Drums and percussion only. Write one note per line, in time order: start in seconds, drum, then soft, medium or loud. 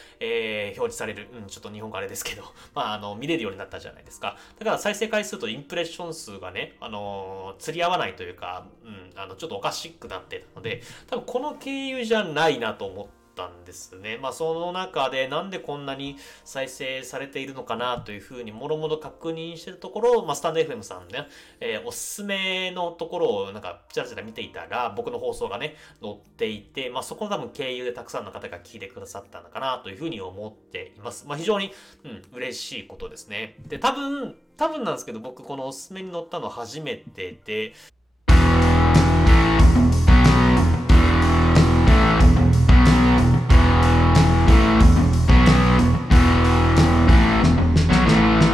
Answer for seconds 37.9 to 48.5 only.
38.29 kick medium
38.29 open hi-hat medium
38.62 open hi-hat soft
38.94 snare loud
38.94 open hi-hat medium
39.27 kick loud
39.27 open hi-hat medium
39.59 kick medium
39.59 open hi-hat medium
39.92 open hi-hat medium
40.08 kick loud
40.24 snare loud
40.24 open hi-hat medium
40.57 open hi-hat soft
40.89 kick loud
40.89 open hi-hat medium
41.22 open hi-hat medium
41.55 snare loud
41.55 open hi-hat medium
41.88 kick loud
41.88 open hi-hat medium
42.20 kick medium
42.20 open hi-hat medium
42.53 open hi-hat medium
42.69 kick loud
42.85 snare loud
42.85 open hi-hat medium
43.18 open hi-hat soft
43.50 kick loud
43.50 open hi-hat medium
43.83 open hi-hat medium
44.15 snare loud
44.15 open hi-hat medium
44.48 kick loud
44.48 open hi-hat medium
44.80 kick medium
44.80 open hi-hat medium
45.13 open hi-hat medium
45.30 kick loud
45.46 snare medium
45.46 open hi-hat medium
45.79 open hi-hat medium
46.11 kick medium
46.11 open hi-hat medium
46.45 open hi-hat medium
46.77 snare loud
46.77 open hi-hat medium
47.09 kick loud
47.09 open hi-hat medium
47.43 snare medium
47.76 snare medium
47.92 snare medium
48.08 snare medium
48.41 snare medium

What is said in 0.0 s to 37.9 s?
えー表示される、うん、ちょっと日本語あれですけど、 まあ、あの、見れるようになったじゃないですか。だから再生回数とインプレッション数がね、あのー釣り合わないというか、うん、あの、ちょっとおかしくなってたので、多分この経由じゃないなと思って、たんですね。まあその中でなんでこんなに再生されているのかなというふうにもろもろ確認してるところを、まあスタンド FM さんね、えーおすすめのところをなんかちらちら見ていたら僕の放送がね、載っていて、まあそこの多分経由でたくさんの方が聞いてくださったのかなというふうに思っています。まあ非常に、うん、嬉しいことですね。で、多分、多分なんですけど、僕このおすすめに乗ったの初めてで、